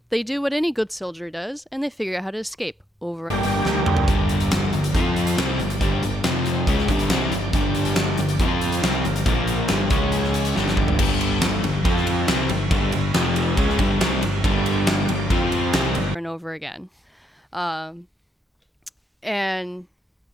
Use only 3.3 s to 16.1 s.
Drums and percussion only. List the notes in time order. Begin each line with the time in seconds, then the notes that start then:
3.43 open hi-hat
3.65 snare
3.86 mid tom
3.97 floor tom
4.08 kick, closed hi-hat
4.29 closed hi-hat
4.40 closed hi-hat
4.51 snare, closed hi-hat
4.73 closed hi-hat
4.84 closed hi-hat
4.95 kick, closed hi-hat
5.16 closed hi-hat
5.27 closed hi-hat
5.38 snare, closed hi-hat
5.60 closed hi-hat
5.70 closed hi-hat
5.81 kick, closed hi-hat
6.03 closed hi-hat
6.24 snare, closed hi-hat
6.46 closed hi-hat
6.67 kick, closed hi-hat
6.78 snare
6.88 kick, closed hi-hat
6.99 closed hi-hat
7.10 snare, closed hi-hat
7.32 closed hi-hat
7.53 kick, closed hi-hat
7.75 closed hi-hat
7.85 closed hi-hat
7.96 snare, closed hi-hat
8.18 closed hi-hat
8.29 closed hi-hat
8.39 kick, closed hi-hat
8.61 closed hi-hat
8.72 closed hi-hat
8.83 snare, closed hi-hat
9.05 closed hi-hat
9.16 closed hi-hat
9.26 kick, closed hi-hat
9.47 closed hi-hat
9.68 snare, closed hi-hat
9.90 kick, closed hi-hat
10.12 closed hi-hat
10.24 snare
10.34 closed hi-hat
10.45 closed hi-hat
10.56 snare
10.68 snare
10.77 kick
10.88 floor tom
10.99 kick, crash
11.21 ride
11.41 snare, ride
11.64 ride
11.85 kick, ride
11.97 snare
12.07 ride
12.28 snare, ride
12.49 ride
12.71 kick, ride
12.92 ride
13.14 snare, ride
13.36 ride
13.57 kick, ride
13.69 snare
13.79 kick, ride
14.01 snare, ride
14.23 ride
14.44 kick, ride
14.66 ride
14.87 snare, ride
15.09 ride
15.30 kick, ride
15.52 ride
15.73 snare, ride
15.95 ride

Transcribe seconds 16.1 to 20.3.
and over again. Um, and